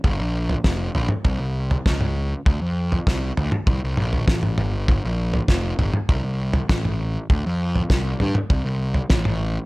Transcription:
<<
  \new Staff \with { instrumentName = "Picked electric bass" } { \clef bass \time 4/4 \key g \minor \tempo 4 = 99 g,,16 bes,,8. f,,8 bes,,16 r16 c,16 c,8. cis,4 | d,16 f,8. c,8 d,16 r16 c,16 c,16 bes,,8 a,,8 g,,8 | g,,16 bes,,8. f,,8 g,,16 r16 c,16 c,8. a,,4 | d,16 f,8. c,8 g,16 r16 c,16 c,8. a,,4 | }
  \new DrumStaff \with { instrumentName = "Drums" } \drummode { \time 4/4 <bd tomfh>8. tomfh16 <bd sn>8 tomfh16 toml16 <bd tomfh>8. tomfh16 <bd sn>16 toml8. | <bd tomfh>8. tomfh16 <bd sn>8 tomfh16 toml16 <bd tomfh>8 toml16 tomfh16 <bd sn>16 toml16 toml8 | <bd tomfh>8. tomfh16 <bd sn>8 tomfh16 toml16 <bd tomfh>8. tomfh16 <bd sn>16 toml8. | <bd tomfh>8. tomfh16 <bd sn>8 tomfh16 toml16 <bd tomfh>8. tomfh16 <bd sn>16 toml8. | }
>>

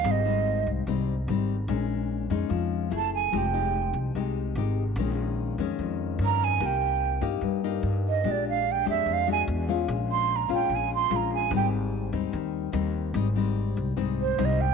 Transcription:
<<
  \new Staff \with { instrumentName = "Flute" } { \time 4/4 \key bes \dorian \tempo 4 = 147 ees''4. r2 r8 | r2. a''8 aes''8 | g''4. r2 r8 | r2. bes''8 aes''8 |
g''4. r2 ees''8 | d''8 f''8 g''8 e''8 f''8 aes''8 r4 | r8 c'''8 bes''8 g''8 aes''8 c'''8 bes''8 aes''8 | g''8 r2. r8 |
r2 r8 c''8 ees''8 g''8 | }
  \new Staff \with { instrumentName = "Nylon-string guitar" } { \time 4/4 \key bes \dorian << { <g c' ees'>8 <g c' ees'>4. <g c' ees'>8 r8 <g c' ees'>8 r8 | <aes des' ees'>4. <aes des' ees'>4. <a fes' aes'>4 | <aes ees' g'>8 <aes ees' g'>4. <aes ees' g'>4 <aes ees' g'>8 r8 | <ees aes des'>4. <ees aes des'>4. <ees des'>4 |
<bes ees' g'>4. <bes ees' g'>4 <bes ees' g'>4. | <aes d' g'>4. <aes d' g'>4 <aes d' ges'>4 <gis des' f'>8~ | <gis des' f'>4. <aes des' f'>4. <aes des' f'>4 | <g c' ees'>4. <g c' ees'>4. <g c' ees'>4 |
<g c' ees'>8 <g c' ees'>4. <g c' ees'>4 <g c' ees'>8 r8 | } \\ { aes,2 aes,2 | bes,2 f4 r4 | f2 c2 | bes,2 f,2 |
c2 g,2 | bes,2 f,4 r4 | bes,2 bes,2 | aes,2 ees2 |
aes,2 aes,2 | } >> }
  \new Staff \with { instrumentName = "Upright bass" } { \clef bass \time 4/4 \key bes \dorian aes,,4. c,8 c,4 aes,,4 | bes,,4. f,8 f,4 ges,,4 | f,,4. c,8 c,4 aes,,4 | bes,,4. f,8 f,4 g,4 |
c,4. g,8 g,4 g,4 | bes,,4. f,8 f,4 e,4 | bes,,4. bes,,8 bes,,4 bes,,4 | aes,,4. ees,8 ees,4 ees,4 |
aes,,4. c,8 c,4 c,4 | }
>>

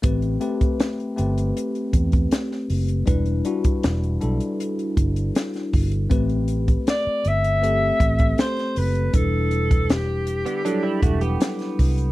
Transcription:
<<
  \new Staff \with { instrumentName = "Alto saxophone" } { \time 4/4 \key a \dorian \tempo 4 = 79 r1 | r1 | r4 d''8 e''4. c''8 b'8 | a'4 g'2 r4 | }
  \new Staff \with { instrumentName = "Tine electric piano" } { \time 4/4 \key a \dorian <a c' g' b'>8 <a c' g' b'>4 <a c' g' b'>2 r8 | <g d' e' b'>8 <g d' e' fis'>4 <g d' e' a'>2 r8 | <a c' g' b'>2 <a c' g' a'>2 | <g d' e' b'>2 <fis g d' e' a'>2 | }
  \new Staff \with { instrumentName = "Clean electric guitar" } { \time 4/4 \key a \dorian r1 | r1 | r1 | r4. r16 <d b>16 <fis d'>16 <g e'>16 <a fis'>16 <b g'>4~ <b g'>16 | }
  \new Staff \with { instrumentName = "Fingered electric bass" } { \clef bass \time 4/4 \key a \dorian a,,8 r4 g,,8 r8 e,8 r8 fis,,8 | e,,8 r8 e,,8 b,,16 r8. g,,8 r8 g,,8 | a,,4 r8 g,,4 a,,8 r8 fis,,8 | e,,4.~ e,,16 r8. e,,8 r8 c,8 | }
  \new DrumStaff \with { instrumentName = "Drums" } \drummode { \time 4/4 <hh bd>16 hh16 hh16 <hh bd>16 <hh sn>16 hh16 hh16 hh16 hh16 hh16 <hh bd>16 <hh bd>16 <hh sn>16 sn16 hho16 hh16 | <hh bd>16 hh16 hh16 <hh bd>16 <hh sn>16 hh16 hh16 hh16 hh16 hh16 <hh bd>16 hh16 <hh sn>16 <hh sn>16 <hho bd>16 hh16 | <hh bd>16 hh16 hh16 <hh bd>16 <hh sn>8 hh16 hh16 hh8 <hh bd>16 <hh bd>16 <hh sn>16 <hh sn>16 hho16 hh16 | <hh bd>8 hh16 <hh bd>16 <hh sn>8 hh16 hh16 hh8 <hh bd>16 hh16 <hh sn>16 <hh sn>16 <hho bd>16 hh16 | }
>>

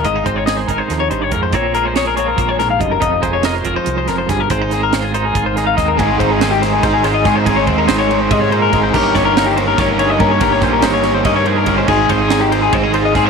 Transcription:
<<
  \new Staff \with { instrumentName = "Clean electric guitar" } { \time 7/8 \key aes \major \tempo 4 = 142 ees''8 c''16 des''16 ees''16 c''16 bes'16 c''8 des''16 c''16 des''16 bes'16 c''16 | des''8 bes'16 c''16 des''16 bes'16 des''16 bes'8 des''16 bes'16 f''16 ees''16 bes'16 | ees''8 c''16 des''16 ees''16 c''16 bes'16 c''8 c''16 bes'16 c''16 aes'16 bes'16 | c''8 aes'16 bes'16 c''16 aes'16 c''16 aes'8 c''16 aes'16 f''16 ees''16 bes'16 |
aes'8 c''16 aes'8 g'16 c''16 aes'16 c''16 aes'16 c''16 ees''16 aes'16 c''16 | aes'16 des''16 c''16 bes'16 c''16 des''8 c''16 ees''16 des''16 c''16 bes'8 c''16 | bes'8 des''16 bes'8 g'16 c''16 bes'16 des''16 bes'16 des''16 ees''16 bes'16 des''16 | bes'16 des''16 c''16 bes'16 c''16 des''8 c''16 ees''16 des''16 c''16 bes'8 c''16 |
aes'8 c''16 aes'8 g'16 c''16 aes'16 c''16 aes'16 c''16 ees''16 aes'16 c''16 | }
  \new Staff \with { instrumentName = "Overdriven electric guitar" } { \time 7/8 \key aes \major r2. r8 | r2. r8 | r2. r8 | r2. r8 |
<aes c' ees' aes' c''>4 <c' ees' aes' c''>8 <ees' aes' c''>4. <aes c' ees' aes' c''>8 | <aes c' ees' aes' c''>4 <c' ees' aes' c''>8 <ees' aes' c''>4. <aes c' ees' aes' c''>8 | <g bes ees' bes' des''>4 <bes ees' bes' des''>8 <ees' bes' des''>4. <g bes ees' bes' des''>8 | <g bes ees' bes' des''>4 <bes ees' bes' des''>8 <ees' bes' des''>4. <g bes ees' bes' des''>8 |
<aes c' ees' aes' c''>4 <c' ees' aes' c''>8 <ees' aes' c''>4. <aes c' ees' aes' c''>8 | }
  \new Staff \with { instrumentName = "Clean electric guitar" } { \time 7/8 \key aes \major << { <c' f'>16 ees'16 c'8 aes'8 ees'2 | c'8 aes8 aes'8 c'2 | ees'8 aes8 bes'8 c'16 ees'4.~ ees'16 | c'16 ees'16 c'8 f'8 ees'8 f'8 ees'8 c'8 |
r8 ees'8 c'4 ees'8 f'8 ees'8 | r8 c'16 ees'16 c'2~ c'8 | g'8 des'8 bes4 des'8 aes'8 des'8 | g'8 des'8 bes4 des'8 aes'8 des'8 |
r8 ees'8 c'4 c'16 ees'16 f'8 c'16 r16 | } \\ { <aes, ees aes>4. ees8 f,8 g,8 aes,8 | bes,4. f8 bes,8 aes,8 g,8 | f,4. f4 f,8 g,8 | aes,4. ees4. aes,8 |
aes,4 ees4. aes,4 | aes,4 ees4 c8 bes,8 aes,8 | g,4 ees4. g,4 | g,4 ees4. g,4 |
aes,4 ees4. aes,4 | } >> }
  \new Staff \with { instrumentName = "Fingered electric bass" } { \clef bass \time 7/8 \key aes \major aes,,8 aes,,4 aes,,16 r16 ees,8 aes,,8 f,8 | bes,,2 bes,,4 ges,,8 | f,,8 f,,4 f,,16 r16 c,8 f,,8 g,,8 | aes,,2 aes,,4 ees,8 |
aes,,8 aes,,4. aes,,4 aes,8 | aes,,8 ees,8 aes,,4 aes,4 aes,,8 | g,,8 g,,4. g,,4 g,8 | g,,8 bes,,8 g,,4 g,4 g,,8 |
aes,,8 aes,,4. aes,,4 aes,8 | }
  \new DrumStaff \with { instrumentName = "Drums" } \drummode { \time 7/8 <hh bd>8 <hh bd>8 <hh sn>8 <hh bd>8 <hh sn>8 hh8 <hh bd>8 | <hh bd>8 hh8 <hh sn>8 hh8 <hh bd>8 <hh sn>8 <hh bd>8 | <hh bd>8 <hh bd>8 <hh sn>8 <hh bd>8 hh8 <hh sn>8 <hh bd sn>8 | <hh bd>8 <hh sn>8 <hh sn>8 hh8 <hh bd>8 <hh sn>8 <hh bd sn>8 |
<bd cymr>8 <bd cymr>8 <cymr sn>8 <cymr sn>8 <bd cymr sn>8 <cymr sn>8 <bd cymr sn>8 | <bd cymr>8 <bd cymr>8 <cymr sn>8 cymr8 <bd cymr>8 cymr8 <bd cymr>8 | <cymc bd>8 <bd cymr sn>8 <cymr sn>8 cymr8 <bd cymr sn>8 cymr8 <bd cymr>8 | <bd cymr>8 <bd cymr sn>8 <cymr sn>8 <cymr sn>8 <bd cymr>8 cymr8 <bd cymr>8 |
<cymc bd>8 <bd cymr>8 <cymr sn>8 cymr8 <bd cymr>8 cymr8 <bd cymr sn>8 | }
>>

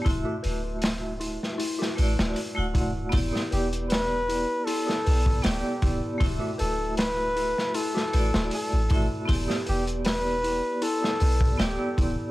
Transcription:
<<
  \new Staff \with { instrumentName = "Muted trumpet" } { \time 4/4 \key e \minor \tempo 4 = 78 r1 | r8 g'8 b'4 a'4 g'8. r16 | r8 a'8 b'4 a'4 a'8. r16 | r8 g'8 b'4 a'4 g'8. r16 | }
  \new Staff \with { instrumentName = "Synth bell" } { \time 4/4 \key e \minor e'16 fis'16 b'4 e'16 r16 e'16 fis'16 b'4 e'16 r16 | e'16 g'16 b'4 e'16 r16 e'16 g'16 b'4 e'16 r16 | e'16 fis'16 b'4 e'16 r16 e'16 fis'16 b'4 e'16 r16 | e'16 g'16 b'4 e'16 r16 e'16 g'16 b'4 e'16 r16 | }
  \new Staff \with { instrumentName = "Vibraphone" } { \time 4/4 \key e \minor <a e' fis' e''>2~ <a e' fis' e''>8 <a e' fis' d''>8. <a e' fis' fis''>8. | <b e' g' d''>2. <b e' g' d''>4 | <a e' fis' e''>2~ <a e' fis' e''>8 <a e' fis' d''>4 <a e' fis' e''>16 r16 | <b e' g' d''>2. <b e' g' d''>4 | }
  \new Staff \with { instrumentName = "808-style bass" } { \clef bass \time 4/4 \key e \minor d,,16 r16 d,,4~ d,,16 r8. a,,16 d,,16 r16 d,,8. | e,,16 r16 e,,4~ e,,16 r8. b,,8 d,,16 r16 d,,16 r16 | d,,16 r16 d,,4~ d,,16 r8. a,,16 d,,16 r16 a,,16 a,,16 r16 | e,,16 r16 e,,4~ e,,16 r8. b,,8 d,,16 r16 d,,16 r16 | }
  \new DrumStaff \with { instrumentName = "Drums" } \drummode { \time 4/4 <hho bd>8 hho8 <hho sn>8 hho16 sn16 hho16 sn16 hho16 sn16 hho8 <hho bd>8 | <hho bd>16 sn16 hho16 hh16 <hho sn>8 hho8 hho16 sn16 hho16 bd16 <hho sn>8 <hho bd>8 | <hho bd>8 hho8 <hho sn>8 hho16 sn16 hho16 sn16 hho16 sn16 hho8 <hho bd>8 | <hho bd>16 sn16 hho16 hh16 <hho sn>8 hho8 hho16 sn16 hho16 bd16 <hho sn>8 <hho bd>8 | }
>>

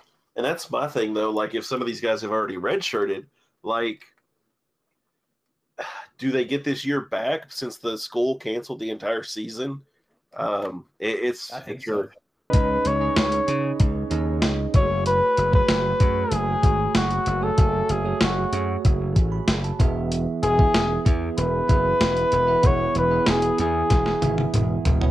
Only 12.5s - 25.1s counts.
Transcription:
<<
  \new Staff \with { instrumentName = "Flugelhorn" } { \time 4/4 \key e \major \tempo 4 = 95 b'8 cis''8 cis''4 r4. cis''8 | b'8. b'4~ b'16 gis'4 fis'8. a'16~ | a'8 gis'8 fis'4 r2 | r8 gis'4 r8 b'2 |
cis''8 b'8 gis'8 gis'4. r4 | }
  \new Staff \with { instrumentName = "Tine electric piano" } { \time 4/4 \key e \major << { r1 | r1 | r2 r8 gis''16 b''8 a''8 r16 | r1 |
r1 | } \\ { <cis' dis' gis' dis''>8. <cis' dis' gis' dis''>8. <cis' dis' gis' dis''>8. r16 <cis' dis' gis' dis''>4 <gis a fis' gis' cis''>8~ | <gis a fis' gis' cis''>8 r16 <a fis' gis' cis''>8. <a fis' gis' cis''>8. r16 <a fis' gis' cis''>4 r16 <a fis' gis' cis''>16 | <a fis' e'' gis''>8. <a fis' gis' cis''>8. <a fis' gis' cis''>8. r4 r16 <b e' gis' e''>8~ | <b e' gis' e''>8 r16 <b e' gis' e''>8. <b e' gis' e''>8. r16 <b e' gis' e''>4 r16 <b e' gis' e''>16 |
<b e' gis' fis''>8. <b e' gis' e''>8. <b e' gis' e''>8. r16 <b e' gis' e''>4 r16 <b e' gis' cis''>16 | } >> }
  \new Staff \with { instrumentName = "Tine electric piano" } { \clef bass \time 4/4 \key e \major cis4 r2. | r1 | r2. r8 e8~ | e4 r2 r8 e8~ |
e4 r2. | }
  \new Staff \with { instrumentName = "Slap bass" } { \clef bass \time 4/4 \key e \major cis,8 cis,8 cis,8 cis8 cis,8 dis,8 cis,8 fis,,8~ | fis,,8 fis,,8 fis,,8 fis,8 fis,,8 gis,,8 fis,,8 fis,,8 | fis,,8 fis,,8 fis,,8 fis,8 fis,,8 a,,8 fis,,8 e,,8~ | e,,8 e,,8 e,,8 e,8 e,,8 fis,,8 e,,8 e,,8 |
e,,8 e,,8 e,,8 e,8 e,,8 gis,,8 e,,8 e,,8 | }
  \new DrumStaff \with { instrumentName = "Drums" } \drummode { \time 4/4 <hh bd>8 hh8 <hh sn>16 hh16 hh8 <hh bd>8 hh8 <hh sn>8 <hh bd>8 | hh8 hh16 bd16 <hh sn>8 <hh bd>8 hh8 <hh bd>8 <hh sn>16 hh16 hh8 | <hh bd>8 hh8 <hh sn>8 hh8 <hh bd>8 <hh bd>8 <hh sn>16 hh16 <hh bd>8 | hh8 hh16 bd16 <hh sn>8 <hh bd>8 hh8 <hh bd>8 <hh sn>16 hh16 hh8 |
<hh bd>8 hh8 <hh sn>16 hh16 hh8 <hh bd sn>16 sn16 <hh tommh>16 tommh16 <hh toml>8 <hh tomfh>16 tomfh16 | }
>>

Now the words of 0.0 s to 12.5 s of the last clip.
And that's my thing though. Like if some of these guys have already redshirted, like do they get this year back since the school canceled the entire season? Um, it, it's I think so.